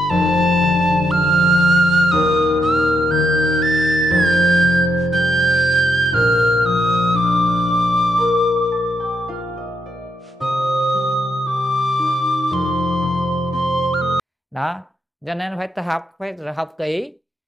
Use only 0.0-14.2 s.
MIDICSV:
0, 0, Header, 1, 3, 480
1, 0, Start_track
1, 0, Tempo, 1003344
1, 1009, Time_signature, 4, 2, 24, 8
1, 2448, Tempo, 1016949
1, 3888, Tempo, 1117318
1, 4848, Tempo, 1071429
1, 5328, Tempo, 1048951
1, 5808, Tempo, 993377
1, 6617, End_track
2, 0, Start_track
2, 0, Title_t, "Tin whistle"
2, 0, Program_c, 0, 75
2, 0, Note_on_c, 0, 83, 93
2, 47, Note_on_c, 0, 81, 96
2, 55, Note_off_c, 0, 83, 0
2, 532, Note_on_c, 0, 89, 110
2, 539, Note_off_c, 0, 81, 0
2, 1012, Note_on_c, 0, 87, 103
2, 1019, Note_off_c, 0, 89, 0
2, 1248, Note_off_c, 0, 87, 0
2, 1251, Note_on_c, 0, 89, 96
2, 1488, Note_on_c, 0, 91, 96
2, 1495, Note_off_c, 0, 89, 0
2, 1733, Note_on_c, 0, 93, 102
2, 1740, Note_off_c, 0, 91, 0
2, 1968, Note_on_c, 0, 91, 119
2, 1975, Note_off_c, 0, 93, 0
2, 2322, Note_off_c, 0, 91, 0
2, 2453, Note_on_c, 0, 91, 115
2, 2893, Note_off_c, 0, 91, 0
2, 2893, Note_on_c, 0, 91, 76
2, 2931, Note_on_c, 0, 89, 97
2, 2938, Note_off_c, 0, 91, 0
2, 3176, Note_on_c, 0, 87, 87
2, 3183, Note_off_c, 0, 89, 0
2, 3413, Note_on_c, 0, 86, 88
2, 3420, Note_off_c, 0, 87, 0
2, 4368, Note_off_c, 0, 86, 0
2, 4851, Note_on_c, 0, 87, 66
2, 5325, Note_on_c, 0, 86, 68
2, 5332, Note_off_c, 0, 87, 0
2, 5813, Note_on_c, 0, 84, 77
2, 5820, Note_off_c, 0, 86, 0
2, 6289, Note_off_c, 0, 84, 0
2, 6292, Note_on_c, 0, 84, 76
2, 6492, Note_on_c, 0, 89, 52
2, 6499, Note_off_c, 0, 84, 0
2, 6529, Note_on_c, 0, 87, 83
2, 6537, Note_off_c, 0, 89, 0
2, 6617, Note_off_c, 0, 87, 0
2, 6617, End_track
3, 0, Start_track
3, 0, Title_t, "Harp"
3, 0, Program_c, 1, 46
3, 0, Note_on_c, 1, 31, 66
3, 0, Note_on_c, 1, 43, 75
3, 0, Note_on_c, 1, 50, 52
3, 0, Note_on_c, 1, 57, 59
3, 0, Note_on_c, 1, 59, 52
3, 48, Note_on_c, 1, 29, 66
3, 49, Note_on_c, 1, 41, 72
3, 73, Note_off_c, 1, 31, 0
3, 73, Note_off_c, 1, 43, 0
3, 73, Note_off_c, 1, 50, 0
3, 170, Note_off_c, 1, 57, 0
3, 292, Note_on_c, 1, 50, 53
3, 536, Note_on_c, 1, 53, 55
3, 1013, Note_on_c, 1, 27, 72
3, 1016, Note_on_c, 1, 39, 77
3, 1033, Note_off_c, 1, 29, 0
3, 1033, Note_off_c, 1, 41, 0
3, 1033, Note_off_c, 1, 50, 0
3, 1033, Note_off_c, 1, 53, 0
3, 1060, Note_off_c, 1, 59, 0
3, 1255, Note_on_c, 1, 46, 56
3, 1485, Note_on_c, 1, 51, 56
3, 1515, Note_off_c, 1, 46, 0
3, 1963, Note_on_c, 1, 41, 76
3, 1967, Note_on_c, 1, 29, 67
3, 1993, Note_off_c, 1, 27, 0
3, 1993, Note_off_c, 1, 39, 0
3, 1993, Note_off_c, 1, 51, 0
3, 2209, Note_on_c, 1, 48, 54
3, 2449, Note_on_c, 1, 55, 58
3, 2923, Note_on_c, 1, 34, 68
3, 2927, Note_on_c, 1, 46, 70
3, 2950, Note_off_c, 1, 29, 0
3, 2950, Note_off_c, 1, 41, 0
3, 2950, Note_off_c, 1, 48, 0
3, 2950, Note_off_c, 1, 55, 0
3, 3168, Note_on_c, 1, 53, 55
3, 3401, Note_on_c, 1, 62, 51
3, 3892, Note_on_c, 1, 70, 56
3, 4124, Note_on_c, 1, 81, 63
3, 4244, Note_on_c, 1, 79, 53
3, 4367, Note_on_c, 1, 77, 68
3, 4371, Note_on_c, 1, 65, 53
3, 4492, Note_on_c, 1, 75, 58
3, 4518, Note_off_c, 1, 62, 0
3, 4614, Note_on_c, 1, 74, 52
3, 4640, Note_off_c, 1, 75, 0
3, 4685, Note_off_c, 1, 34, 0
3, 4689, Note_off_c, 1, 46, 0
3, 4747, Note_off_c, 1, 81, 0
3, 4832, Note_off_c, 1, 70, 0
3, 4848, Note_on_c, 1, 48, 56
3, 4869, Note_off_c, 1, 53, 0
3, 4914, Note_off_c, 1, 79, 0
3, 5089, Note_on_c, 1, 55, 38
3, 5092, Note_off_c, 1, 77, 0
3, 5324, Note_on_c, 1, 67, 42
3, 5434, Note_off_c, 1, 74, 0
3, 5484, Note_off_c, 1, 65, 0
3, 5565, Note_on_c, 1, 63, 46
3, 5802, Note_on_c, 1, 41, 56
3, 5831, Note_off_c, 1, 48, 0
3, 5831, Note_off_c, 1, 55, 0
3, 6048, Note_on_c, 1, 48, 49
3, 6292, Note_on_c, 1, 60, 52
3, 6434, Note_off_c, 1, 67, 0
3, 6522, Note_on_c, 1, 57, 45
3, 6617, Note_off_c, 1, 41, 0
3, 6617, Note_off_c, 1, 48, 0
3, 6617, Note_off_c, 1, 57, 0
3, 6617, Note_off_c, 1, 60, 0
3, 6617, Note_off_c, 1, 63, 0
3, 6617, End_track
0, 0, End_of_file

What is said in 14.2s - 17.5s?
Đó. Cho nên phải học phải học kỹ.